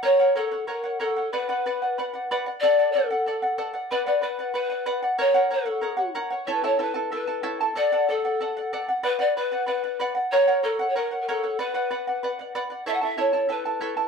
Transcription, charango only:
X:1
M:2/4
L:1/16
Q:1/4=94
K:Bm
V:1 name="Charango"
[^Acf] [Acf] [Acf] [cf] [Acf] [cf] [Acf] [cf] | [Bdf] [Bdf] [Bdf] [df] [Bdf] [df] [Bdf] [df] | [Adf] [Adf] [Adf] [df] [Adf] [df] [Adf] [df] | [Bdf] [Bdf] [Bdf] [df] [Bdf] [df] [Bdf] [df] |
[^Acf] [Acf] [Acf] [cf] [Acf] [cf] [Acf] [cf] | [EAcea] [EAcea] [EAea] [EAa] [EAea] [EAa] [EAcea] [EAa] | [Adf] [Adf] [Adf] [df] [Adf] [df] [Adf] [df] | [Bdf] [Bdf] [Bdf] [df] [Bdf] [df] [Bdf] [df] |
[^Acf] [Acf] [Acf] [cf] [Acf] [cf] [Acf] [cf] | [Bdf] [Bdf] [Bdf] [df] [Bdf] [df] [Bdf] [df] | [EAcea] [EAa] [EAcea] [EAa] [EAea] [EAa] [EAcea] [EAa] |]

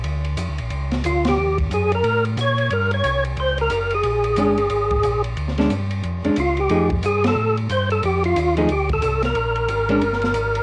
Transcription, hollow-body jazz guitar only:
X:1
M:4/4
L:1/8
Q:"Swing" 1/4=181
K:Eb
V:1 name="Hollow-body jazz guitar"
z8 | z8 | z8 | z2 [A,^CD] z4 z |
z [A,^CD] z3 [A,CD] z2 | [F,=A,E^G] z6 z | z3 [F,=A,E^G] z4 | z3 [A,^CD] z4 |]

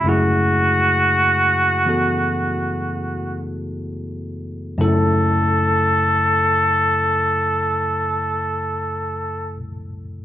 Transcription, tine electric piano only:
X:1
M:4/4
L:1/8
Q:"Swing" 1/4=44
K:F#m
V:1 name="Tine electric piano"
[F,,C,A,EG]3 [E,B,FA]4- [E,B,FA] | [F,,C,A,EA]8 |]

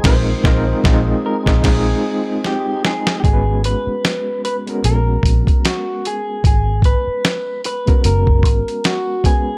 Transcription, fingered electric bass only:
X:1
M:4/4
L:1/16
Q:"Swing 16ths" 1/4=75
K:G#m
V:1 name="Fingered electric bass" clef=bass
A,,,2 A,,,2 A,,,2 z A,,, A,,,2 z6 | G,,,3 z4 z A,,,2 A,,, z4 z | G,,,3 z4 z F,,,2 G,,, z4 z |]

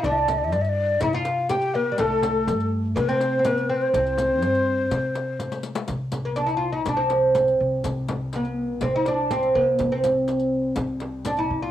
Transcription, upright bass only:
X:1
M:4/4
L:1/8
Q:1/4=123
K:none
V:1 name="Upright bass" clef=bass
C,,2 G,,2 C,4 | C,,2 G,,2 C,4 | C,,2 G,,2 C,4 | C,4 C,3 C, |
C,4 C,3 C, | C,4 C,3 C, |]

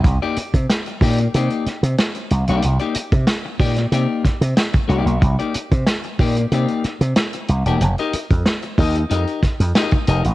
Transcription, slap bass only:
X:1
M:4/4
L:1/16
Q:1/4=93
K:Cdor
V:1 name="Slap bass" clef=bass
C,, z2 C, z2 B,,2 C, z2 C, z2 C,, _C,, | C,, z2 C, z2 B,,2 C, z2 C, z2 C,, _C,, | C,, z2 C, z2 B,,2 C, z2 C, z2 C,, =E,,, | F,,, z2 F,, z2 E,,2 F,, z2 F,, z2 F,,, A,,, |]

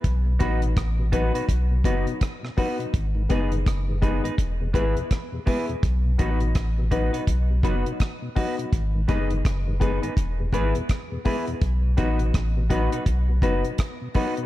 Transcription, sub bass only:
X:1
M:4/4
L:1/16
Q:"Swing 16ths" 1/4=83
K:Bmix
V:1 name="Sub bass" clef=bass
B,,,2 A,,,2 A,,,3 z B,,,2 F,,, z4 z | G,,,2 F,,,2 F,,,3 z E,,,2 G,,, z4 z | B,,,2 A,,,2 A,,,3 z B,,,2 F,,, z4 z | G,,,2 F,,,2 F,,,3 z E,,,2 G,,, z4 z |
B,,,2 A,,,2 A,,,3 z B,,,2 F,,, z4 z |]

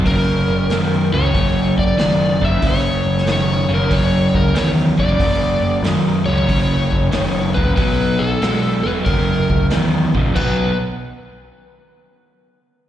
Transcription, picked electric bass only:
X:1
M:4/4
L:1/8
Q:"Swing" 1/4=93
K:B
V:1 name="Picked electric bass" clef=bass
F,,, F,,, F,, C,, F,,, F,,, F,,, F,,, | F,,, F,,, F,,, F,,, F,,, C,, E,, F,,, | F,,, F,,, F,, C,, F,,, F,,, F,,, C,, | B,,, B,,, B,,, E,,, F,,, C,, E,, A,,, |
B,,, z6 z |]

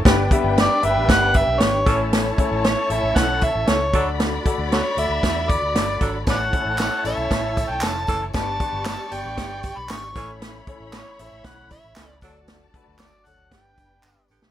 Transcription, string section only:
X:1
M:4/4
L:1/8
Q:1/4=116
K:Amix
V:1 name="String section"
[DBg]6- [DBg] [Eca]- | [Eca]6- [Eca] [Fdb]- | [Fdb]8 | [Eca]8 |
[Gdc']6- [Gdc'] [Ecb]- | [Ecb]6- [Ecb] [Fda]- | [Fda]4 [DBg]4 |]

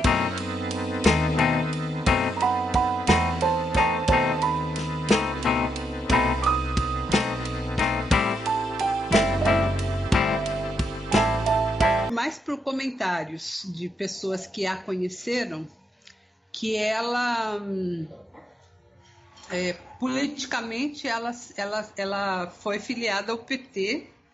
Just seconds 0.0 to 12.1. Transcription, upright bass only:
X:1
M:12/8
L:1/8
Q:3/8=60
K:Bphr
V:1 name="Upright bass" clef=bass
F,,3 ^D,,3 F,,3 E,,3 | ^D,,3 ^C,,3 =C,,3 B,,,3 | A,,,3 F,,,3 G,,,3 A,,,3 |]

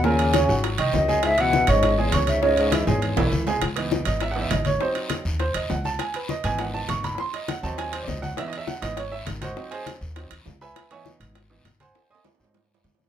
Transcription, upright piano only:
X:1
M:4/4
L:1/8
Q:1/4=202
K:C#m
V:1 name="Upright piano"
[^A,,^A,^A]2 [C,Cc] [F,Ff]2 [D,Dd]2 [G,Gg]- | [G,Gg] [E,Ee]2 [Ccc']2 [G,Gg] [Ccc']2 | [C,Cc]2 [E,Ee] [G,Gg]2 [E,Ee]2 [G,Gg] | z3 d (3e f e d c |
=c z3 c _e f a | g B d g f a c' b | [b^b] d f a g ^B [=d^d] f | (3e d e f d c e z [F^Bdf]- |
[F^Bdf] [GBdg] z4 z [=Begb]- | [Begb] [cegc'] z4 z [^Bfg^b]- | [^Bfg^b] [dgbd'] z6 |]
V:2 name="Upright piano"
z8 | z8 | z8 | z [E,B,D]4 [E,B,D] z2 |
[F,=C_E]3 z4 z | z3 [E,B,D]4- [E,B,D] | z3 [F,^B,D]4- [F,B,D] | [E,B,D] z2 [E,B,D] z4 |
[F,^B,D]3 z [F,B,D] z3 | z [E,B,D]3 z [E,B,D] z2 | z3 [F,^B,D] z4 |]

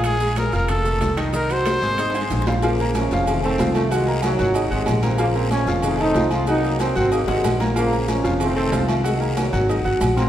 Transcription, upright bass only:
X:1
M:4/4
L:1/8
Q:1/4=187
K:Bbm
V:1 name="Upright bass" clef=bass
B,,,3 F,,,3 C,,2- | C,,3 A,,,3 B,,,2- | B,,,3 F,,,3 C,,2- | C,,3 A,,,2 A,,, B,,,2- |
B,,,3 F,,,3 C,,2- | C,,3 A,,,2 A,,, B,,,2- | B,,,3 F,,,3 C,,2- | C,,3 A,,,2 A,,, B,,,2 |]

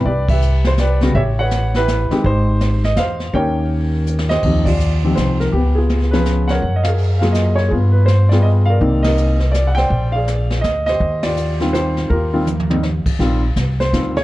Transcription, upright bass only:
X:1
M:3/4
L:1/8
Q:"Swing" 1/4=164
K:Ebmix
V:1 name="Upright bass" clef=bass
C,,6 | =A,,,4- A,,, z | A,,,4 _F,,2 | E,,6 |
[K:Eb] E,,4 C,,2 | _D,,6 | _G,,6 | G,,6 |
C,,6 | B,,,4 D,,2 | E,,6 | E,,4- E,, z |
B,,,2 C,,2 D,,2 |]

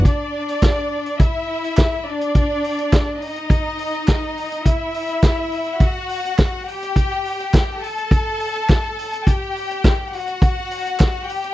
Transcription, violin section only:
X:1
M:4/4
L:1/8
Q:1/4=104
K:Em
V:1 name="Violin section"
[Dd]4 [Ee]3 [Dd]- | [Dd]3 [^D^d]4- [Dd] | [Ee]4 [Ff]3 [Gg]- | [Gg]3 [Aa]4- [Aa] |
[Gg]3 [Ff]4 [Gg] |]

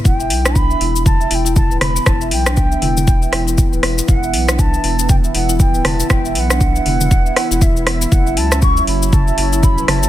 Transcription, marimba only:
X:1
M:4/4
L:1/16
Q:"Swing 16ths" 1/4=119
K:Edor
V:1 name="Marimba"
E e z D z e E z2 e E E z B z B, | E e z D z e E z2 e E E z B z B, | E e z D z e E z2 e E E z B z B, | E e z D z e E z2 e E E z B z B, |
E e z C z e E z2 e E E z B z B, |]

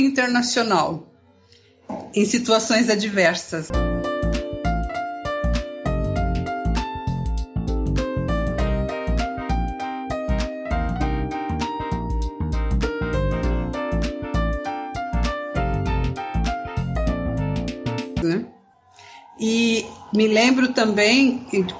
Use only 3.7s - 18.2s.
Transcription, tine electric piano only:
X:1
M:4/4
L:1/8
Q:"Swing 16ths" 1/4=99
K:Cdor
V:1 name="Tine electric piano"
[CDFA]6- [CDFA] [CEGA]- | [CEGA]4- [CEGA] [CEGA]3 | [CEGAB]8 | [DEGB]6 [DEGB]2 |
[CDFGA]6- [CDFGA] [CEGA]- | [CEGA]4 [CDFA]4 |]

